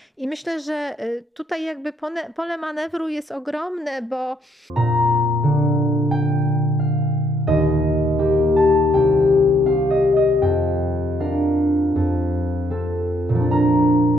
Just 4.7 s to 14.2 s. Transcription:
Already playing: F3
4.76 A#2 A#5
5.43 D3
6.11 G5
6.79 F5
7.47 D#2 D#5
8.19 A#3 G4
8.56 A5
8.93 C2 G5
9.66 C4 G4 F5
9.90 D#5
10.16 D#5
10.42 F2 G5
11.20 D4 A#4 F5
11.96 F2
12.70 C4 A4
13.29 A#2
13.35 F3
13.40 D4
13.51 A#4 A#5

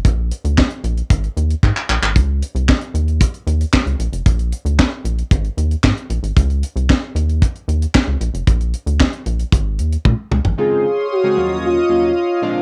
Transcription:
0.05 A#1, kick, closed hi-hat
0.31 closed hi-hat
0.45 D2, closed hi-hat
0.58 kick, snare, clap
0.70 closed hi-hat
0.84 A#1, closed hi-hat
0.97 closed hi-hat
1.10 G#1, kick, closed hi-hat
1.24 closed hi-hat
1.37 D#2, closed hi-hat
1.50 closed hi-hat
1.63 G#2, kick, clap
1.77 clap
1.89 A#1, clap
2.02 G#1, clap
2.16 C#2, kick, closed hi-hat
2.42 closed hi-hat
2.55 C2, closed hi-hat
2.69 kick, snare, clap
2.81 closed hi-hat
2.94 D#2, closed hi-hat
3.08 closed hi-hat
3.21 kick, closed hi-hat
3.34 closed hi-hat
3.47 D#2, closed hi-hat
3.61 closed hi-hat
3.73 kick, snare, clap
3.86 C#2, closed hi-hat
3.99 A#1, closed hi-hat
4.13 F1, closed hi-hat
4.26 A#1, kick, closed hi-hat
4.39 closed hi-hat
4.52 closed hi-hat
4.65 D2, closed hi-hat
4.79 kick, snare, clap
5.05 A#1, closed hi-hat
5.18 closed hi-hat
5.31 G#1, kick, closed hi-hat
5.45 closed hi-hat
5.57 D#2, closed hi-hat
5.71 closed hi-hat
5.84 G#2, kick, snare, clap
5.97 closed hi-hat
6.10 A#1, closed hi-hat
6.23 G#1, closed hi-hat
6.36 C#2, kick, closed hi-hat
6.50 closed hi-hat
6.63 closed hi-hat
6.76 C2, closed hi-hat
6.90 kick, snare, clap
7.15 D#2, closed hi-hat
7.29 closed hi-hat
7.42 kick, closed hi-hat
7.55 closed hi-hat
7.68 D#2, closed hi-hat
7.82 closed hi-hat
7.95 kick, snare, clap
8.08 C#2
8.21 A#1, closed hi-hat
8.34 F1, closed hi-hat
8.47 A#1, kick, closed hi-hat
8.61 closed hi-hat
8.74 closed hi-hat
8.86 D2, closed hi-hat
9.00 kick, snare, clap
9.13 closed hi-hat
9.26 A#1, closed hi-hat
9.39 closed hi-hat
9.52 G#1, kick, closed hi-hat
9.79 D#2, closed hi-hat
9.92 closed hi-hat
10.05 A#2, kick, high tom
10.31 C#2, mid tom
10.45 G#1, floor tom
10.58 C#3 G#3 C4 D#4 F4 G#4 C#5 F5 C6 D#6
11.12 F#4
11.23 C#3 G#3 C4 D#4 G#4
11.36 D#2 F#3 A#3 C#4 F4 D#5
11.64 F4
11.89 D#2 F#3 A#3 C#4 F4
12.42 A#2 G#3 C4 D4 F4 A#4 G#5 D6

